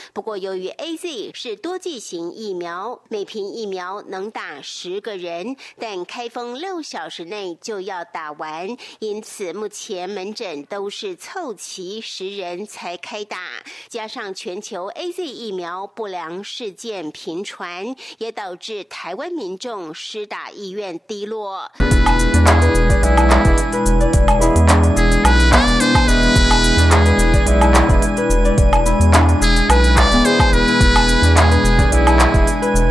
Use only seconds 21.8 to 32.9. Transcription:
Already playing: B3 D4 E4 G#4 B4 E5
21.80 B4
21.91 E1 B2 G#3 E4 G#5, kick, open hi-hat, shaker
22.06 open hi-hat, low woodblock, shaker
22.19 shaker
22.34 E2 D4, open hi-hat, shaker
22.47 G#4, clap, open hi-hat, shaker
22.62 B4, open hi-hat, shaker
22.74 E1, shaker
22.90 D5, kick, open hi-hat, shaker
23.02 B1 E3 G#3 B3 E4 G#4, open hi-hat, shaker
23.17 E4, open hi-hat, low woodblock, shaker
23.30 clap, shaker
23.44 E1 E3 G#3 B3 D4 E4 G#4, kick, open hi-hat, shaker
23.58 open hi-hat, shaker
23.72 B4, open hi-hat, shaker
23.86 E1, shaker
24.00 D5, shaker
24.13 E1, kick, open hi-hat, shaker
24.28 open hi-hat, low woodblock, shaker
24.39 E3 G#3 B3 E4 G#4, shaker
24.56 E2, open hi-hat, shaker
24.69 D4, clap, open hi-hat, shaker
24.83 open hi-hat, shaker
24.96 E1 G#4 E5, shaker
25.11 open hi-hat, shaker
25.24 B1 B4, open hi-hat, low woodblock, shaker
25.40 open hi-hat, shaker
25.52 B3 D5, kick, clap, shaker
25.67 E1, open hi-hat, shaker
25.80 D4 C5, open hi-hat, shaker
25.95 kick, open hi-hat, low woodblock, shaker
26.06 E1 E3 G#3 B3 E4 G#4 B4, shaker
26.23 shaker
26.36 E1 E4, kick, open hi-hat, shaker
26.51 open hi-hat, low woodblock, shaker
26.64 shaker
26.77 E2 D4, open hi-hat, shaker
26.91 G#4, clap, open hi-hat, shaker
27.06 B4, open hi-hat, shaker
27.18 E1, shaker
27.34 D5, kick, open hi-hat, shaker
27.46 B1 E3 G#3 B3 E4 G#4, open hi-hat, shaker
27.61 E4, open hi-hat, low woodblock, shaker
27.74 clap, shaker
27.88 E1 E3 G#3 B3 D4 E4 G#4, kick, open hi-hat, shaker
28.02 open hi-hat, shaker
28.17 B4, open hi-hat, shaker
28.30 E1, shaker
28.45 D5, shaker
28.58 E1, kick, open hi-hat, shaker
28.73 open hi-hat, low woodblock, shaker
28.86 E4, shaker
29.00 E2, open hi-hat, shaker
29.13 D4, clap, open hi-hat, shaker
29.29 open hi-hat, shaker
29.41 E1 G#4 E5, shaker
29.56 open hi-hat, shaker
29.69 B1 B4, open hi-hat, low woodblock, shaker
29.84 open hi-hat, shaker
29.97 D5, kick, clap, shaker
30.10 D1 E3 G#3 B3 E4, open hi-hat, shaker
30.14 G#4
30.25 G#4 C5, open hi-hat, shaker
30.39 kick, open hi-hat, low woodblock, shaker
30.52 E1 E4 B4, shaker
30.68 E4, shaker
30.80 E1 D4 E4, kick, open hi-hat, shaker
30.96 open hi-hat, low woodblock, shaker
31.09 shaker
31.22 E2 D4, open hi-hat, shaker
31.37 G#4, clap, open hi-hat, shaker
31.51 B4, open hi-hat, shaker
31.64 E1, shaker
31.79 D5, kick, open hi-hat, frame drum, shaker
31.91 B1 E3 G#3 B3 E4 G#4, open hi-hat, shaker
32.06 E4, open hi-hat, low woodblock, shaker
32.19 clap, shaker
32.33 E1 E3 G#3 B3 D4 E4 G#4, kick, open hi-hat, shaker
32.47 open hi-hat, shaker
32.62 B4, open hi-hat, shaker
32.74 E1, shaker

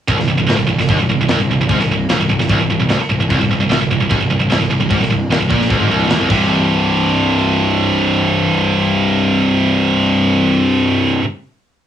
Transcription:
0.08 C1 C2, kick, crash
0.18 C1 C2, snare
0.27 C1 C2
0.38 C1 C2
0.49 D1 D2, snare, crash
0.58 C1 C2
0.67 C1 C2
0.77 C1 C2, snare
0.88 D#1 D#2, kick, crash
0.97 C1 C2
1.08 C1 C2
1.18 C1 C2
1.28 C1 C2, snare, crash
1.39 C1 C2
1.48 C1 C2
1.57 C1 C2
1.68 G#1 G#2, kick, crash
1.79 C1 C2, snare
1.88 C1 C2
2.08 D#1 D#2, snare, crash
2.19 C1 C2
2.29 C1 C2
2.40 C1 C2, snare
2.49 C1 C2, kick, crash
2.59 C1 C2
2.69 C1 C2
2.79 C1 C2
2.88 D1 D2, snare, crash
2.98 muted picked electric bass stroke, muted distorted electric guitar stroke
3.09 C1 C2
3.17 C1 C2
3.29 C1 C2, kick, crash
3.37 C1 C2
3.48 C1 C2
3.58 C1 C2
3.68 D1 D2, snare, crash
3.78 C1 C2
3.88 C1 C2
4.00 C1 C2
4.09 D#1 D#2, kick, crash
4.20 C1 C2
4.30 C1 C2
4.41 C1 C2
4.49 C1 C2, snare, crash
4.59 C1 C2
4.69 C1 C2
4.79 C1 C2
4.89 G#1 G#2, kick, crash
5.00 C1 C2, snare
5.10 C1 C2
5.30 D#1 D#2, snare, crash
5.39 C1 C2
5.49 A#1 A#2, kick
5.61 snare
5.69 D1 D2, kick, crash
5.79 G#1 G#2
5.89 C1 C2
6.07 D#1 D#2, snare, crash
6.19 C1 C2
6.28 C1 C2 G2 C3, kick, crash

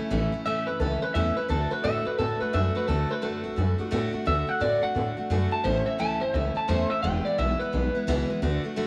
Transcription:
Already playing: E4
0.10 A1 A2 E3 A3 C#4 E4
0.32 C#4 E4, muted upright bass stroke
0.45 C#2 A2 E3 A3 C#4 E4 E5
0.67 G1 A3 C#4 E4 B4
0.80 C#2 E3 A3 C#4 E4 A4
1.02 A3 C#4 E4 B4, muted upright bass stroke
1.14 E2 A2 E3 A3 C#4 E4 E5
1.36 A3 C#4 E4 B4
1.48 D2 D3 A3 D4 F#4 A4
1.70 A3 D4 F#4 B4
1.84 A2 D3 A3 D4 F#4 E5
2.05 A3 D4 F#4 B4, muted upright bass stroke
2.18 A2 D3 A3 D4 F#4 A4
2.40 A3 D4 F#4 B4, muted upright bass stroke
2.53 F#2 D3 A3 D4 F#4 E5
2.75 A3 D4 F#4 B4
2.87 D2 D3 A3 D4 F#4 A4
3.09 A3 D4 F#4 B4, muted upright bass stroke
3.22 F#2 D3 A3 D4 F#4 A4
3.44 B1 A3 D4 F#4
3.56 F#2 D3 A3 D4 F#4
3.78 A3 D4 F#4, muted upright bass stroke
3.91 A2 D3 A3 D4 F#4
4.13 A3 D4 F#4, muted upright bass stroke
4.26 D2 D3 A3 D4 F#4 E5
4.47 A3 D4 F#4 F#5
4.61 A2 D3 A3 D4 F#4 D5
4.82 A3 D4 F#4 F#5, muted upright bass stroke
4.95 A2 D3 A3 D4 F#4
5.17 A3 D4 F#4, muted upright bass stroke
5.30 F#2 D3 A3 D4 F#4
5.51 A3 D4 F#4 A5
5.64 A1 A2 E3 A3 C#4 E4 C5
5.86 A3 C#4 E4 E5, muted upright bass stroke
5.98 C#2 A2 E3 A3 C#4 E4 A5
6.20 G1 A3 C#4 E4 C5
6.34 C#2 E3 A3 C#4 E4 E5
6.55 A3 C#4 E4 A5, muted upright bass stroke
6.68 E2 A2 E3 A3 C#4 E4 C5
6.90 A3 C#4 E4 E5, muted upright bass stroke
7.03 E1 E2 B2 E3 G#3 B3 E4 G5
7.25 E3 G#3 B3 E4 D5, muted upright bass stroke
7.38 B1 E2 B2 E3 G#3 B3 E4 E5
7.59 E3 G#3 B3 E4 B4, muted upright bass stroke
7.72 B1 E3 G#3 B3 E4
7.95 E3 G#3 B3 E4, muted upright bass stroke
8.07 C#2 E2 B2 E3 G#3 B3 E4
8.29 E3 G#3 B3 E4, muted upright bass stroke
8.42 D2 D3 A3 D4 F#4
8.63 A3 D4 F#4
8.76 F#2 D3 A3 D4 F#4

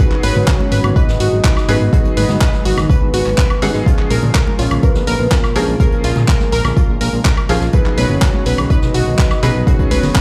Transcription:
Already playing: D#3 F#3 G#3 B3 F#4
0.00 F#3 B3 D#4 G#4 B4
0.12 clap
0.23 G#1 B4 C#5, closed hi-hat, open hi-hat, high conga
0.36 G#2, low conga
0.48 F#4, kick, snare, clap, closed hi-hat
0.60 high conga
0.72 G#1 B4, closed hi-hat, open hi-hat
0.83 G#1, closed hi-hat, low conga, high woodblock
0.96 B4 D#5, kick, closed hi-hat
1.08 G#1, snare
1.20 G#1 F#4, closed hi-hat, open hi-hat
1.32 G#1
1.44 B4, kick, snare, clap, closed hi-hat
1.57 snare, high woodblock
1.68 G#1 F#3 B3 D#4 G#4 B4, closed hi-hat, open hi-hat
1.81 G#1
1.93 F#3 B3 D#4 F#4 G#4 D#5, kick, closed hi-hat
2.05 closed hi-hat
2.17 G#1 B4, closed hi-hat, open hi-hat, high conga
2.29 G#2, snare, low conga
2.41 B4, kick, snare, clap, closed hi-hat
2.53 snare, high conga
2.65 G#1 F#4, closed hi-hat, open hi-hat
2.77 G#1, snare, low conga, high woodblock
2.90 B4, kick, closed hi-hat
3.02 G#1
3.13 G#1 F#4, closed hi-hat, open hi-hat
3.26 G#1, clap, closed hi-hat
3.37 B4, kick, snare, clap, closed hi-hat
3.50 closed hi-hat, high woodblock
3.62 G#1 F#3 B3 D#4 G#4 F#5, closed hi-hat, open hi-hat
3.74 G#2, snare
3.86 A#2 C#3 F3 G#3 C#4 F4 G#4, kick, closed hi-hat
3.99 clap
4.11 A#1 A#4, closed hi-hat, open hi-hat, high conga
4.23 A#2, low conga
4.34 A#4, kick, snare, clap, closed hi-hat
4.47 high conga
4.59 A#1 F4 C#5, closed hi-hat, open hi-hat
4.71 A#1, closed hi-hat, low conga, high woodblock
4.83 A#4 B4, kick, closed hi-hat
4.95 A#1, snare
5.07 A#1 A#4, closed hi-hat, open hi-hat
5.20 A#1
5.31 F4 A#4, kick, snare, clap, closed hi-hat
5.44 snare, high woodblock
5.56 A#1 F3 A#3 C#4 G#4 A#4, closed hi-hat, open hi-hat
5.68 A#1
5.80 F3 A#3 C#4 G#4 A#4, kick, closed hi-hat
5.92 closed hi-hat
6.03 A#1 F4, closed hi-hat, open hi-hat, high conga
6.16 A#2, snare, low conga
6.28 A#4, kick, snare, clap, closed hi-hat
6.40 snare, high conga
6.52 A#1 A#4, closed hi-hat, open hi-hat
6.64 A#1, snare, low conga, high woodblock
6.77 F4, kick, closed hi-hat
6.89 A#1
7.01 A#1 A#4, closed hi-hat, open hi-hat
7.13 A#1, closed hi-hat
7.25 A#4, kick, snare, clap, closed hi-hat
7.37 closed hi-hat, high woodblock
7.49 A#1 F3 A#3 C#4 F4 G#4, closed hi-hat, open hi-hat
7.61 A#1, snare
7.73 D#3 F#3 G#3 B3 D#4 F#4 G#4 B4, kick, closed hi-hat
7.86 clap
7.98 B1 B4 C#5, closed hi-hat, open hi-hat, high conga
8.10 F#1, low conga
8.21 F#4, kick, snare, clap, closed hi-hat
8.34 high conga
8.46 B1 B4, closed hi-hat, open hi-hat
8.58 B1, closed hi-hat, low conga, high woodblock
8.70 B4 D#5, kick, closed hi-hat
8.82 B1, snare
8.94 B1 F#4, closed hi-hat, open hi-hat
9.07 B1
9.19 B4, kick, snare, clap, closed hi-hat
9.30 snare, high woodblock
9.43 B1 F#3 B3 D#4 G#4 B4, closed hi-hat, open hi-hat
9.55 B1
9.67 F#3 B3 D#4 F#4 G#4 C#5, kick, closed hi-hat
9.79 kick, closed hi-hat
9.91 B1 B4, closed hi-hat, open hi-hat, high conga
10.03 F#1, snare, open hi-hat, low conga
10.15 B4, kick, snare, clap, closed hi-hat

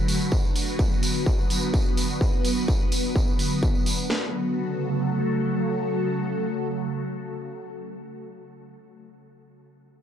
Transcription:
Already playing: D3 F#3 A3 F#4 B4
0.09 open hi-hat, tambourine
0.21 tambourine
0.32 B3 B4, kick, tambourine
0.45 tambourine
0.56 open hi-hat, tambourine
0.67 tambourine
0.79 kick, tambourine
0.92 tambourine
1.03 open hi-hat, tambourine
1.16 tambourine
1.26 kick, tambourine
1.38 tambourine
1.50 open hi-hat, tambourine
1.63 tambourine
1.74 kick, tambourine
1.86 tambourine
1.97 open hi-hat, tambourine
2.09 tambourine
2.21 kick, tambourine
2.33 tambourine
2.45 open hi-hat, tambourine
2.57 tambourine
2.68 kick, tambourine
2.80 tambourine
2.92 open hi-hat, tambourine
3.04 tambourine
3.15 kick, tambourine
3.27 tambourine
3.39 open hi-hat, tambourine
3.51 tambourine
3.63 kick, tambourine
3.75 tambourine
3.86 open hi-hat, tambourine
3.99 tambourine
4.10 C#3 F#3 A3 F#4 A4, snare

